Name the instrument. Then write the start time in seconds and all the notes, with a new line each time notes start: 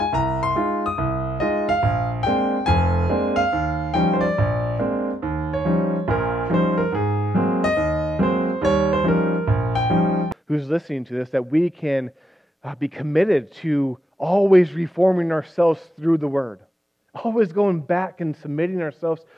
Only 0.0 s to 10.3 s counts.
grand piano
0.00 G#5
0.13 C2 A#5
0.43 C6
0.55 G#3 D#4 F4
0.86 D#6
0.98 C2
1.40 G#3 D#4 F4 D#5
1.69 F5
1.83 A#1
2.23 G#3 A#3 C4 D4 G5
2.66 F1 F2 G#5
3.10 G#3 A#3 C4 D4
3.36 F5
3.53 D#2
3.94 F3 G3 C#4 D#4 G5
4.13 C5
4.21 D5
4.38 A#1
4.79 G#3 A#3 C4 D4
5.22 D#2
5.53 C#5
5.65 F3 G3 C#4 D#4
6.08 A#1 A#2 A#4
6.50 F3 G3 C#4 D#4
6.54 C5
6.78 A#4
6.92 G#2 G#4
7.35 F#3 G#3 A#3 C4
7.64 D#5
7.77 D#2
8.19 F#3 G#3 A#3 C4
8.23 C5
8.61 D#2 G3 C#5
8.93 C5
9.04 F3 G3 C#4 D#4
9.08 A#4
9.48 A#1
9.75 G5
9.90 F3 G3 C#4 D#4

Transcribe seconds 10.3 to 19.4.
who's listening to this, that we can uh, be committed to always reforming ourselves through the word, always going back and submitting ourselves